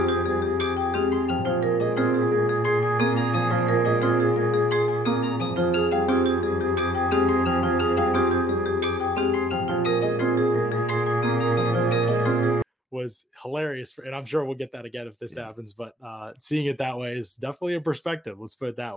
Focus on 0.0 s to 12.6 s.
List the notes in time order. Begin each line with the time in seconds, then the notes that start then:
Already playing: F2 C4 F4 G4
0.09 G4 G#4
0.26 G3 G#4
0.42 G4 G#4
0.60 G4 G#4 D6
0.77 G#4 G5
0.94 G#3 C4 G4 G#4 F6
1.12 G#4 C6
1.28 F3 G5 F6
1.45 A#2 F3 F4 G#4 C5
1.63 G#4 A#4
1.80 G#3 G#4 D#5 G#5
1.97 C4 F4 G#4 C6
2.14 G#4
2.31 G#3 G#4 A#4
2.49 G#4
2.65 G#4 C6
2.83 G#4 G#5
2.99 A#3 C4 G#4 D#6
3.16 G#4 A#5
3.34 F3 G#4 G#5 D#6
3.51 F3 F4 G#4 C5
3.68 G#4 A#4
3.85 G#3 G#4 D#5 G#5
4.02 C4 F4 G#4 C6
4.19 G#4
4.36 G#3 G#4 A#4
4.54 G#4
4.71 G#4 C6
4.88 G#4 G#5
5.05 A#3 C4 G#4 D#6
5.23 G#4 A#5
5.40 F3 G#5 D#6
5.56 F2 F3 F4 G#4 C5
5.74 G#4 F6
5.91 G3 G#4 F5 G5
6.08 C4 F4 G4 G#4 D6
6.26 G4 G#4
6.43 G3 G#4
6.61 G4 G#4
6.77 G4 G#4 D6
6.95 G#4 G5
7.11 G#3 C4 G4 G#4 F6
7.28 G#4 C6
7.45 F3 G#4 G5 F6
7.63 F3 F4 G#4 C5
7.79 G#4 F6
7.97 G3 G#4 F5 G5
8.14 C4 F4 G4 G#4 D6
8.31 G4 G#4
8.49 G3 G#4
8.65 G4 G#4
8.82 G4 G#4 D6
8.99 G#4 G5
9.17 G#3 C4 G4 G#4 F6
9.34 G#4 C6
9.51 F3 G5 F6
9.68 A#2 F3 F4 G#4 C5
9.85 G#4 A#4 D#6
10.02 G#3 G#4 D#5 G#5
10.19 C4 F4 G#4 C6
10.37 G#4
10.54 G#3 G#4 A#4
10.72 G#4
10.88 G#4 C6
11.06 G#4 G#5
11.22 A#3 C4 G#4 D#6
11.40 G#4 A#4 A#5
11.57 F3 G#4 G#5 D#6
11.74 F3 F4 G#4 C5
11.91 G#4 A#4 D#6
12.08 G#3 G#4 D#5 G#5
12.25 C4 F4 G#4 C6
12.43 G#4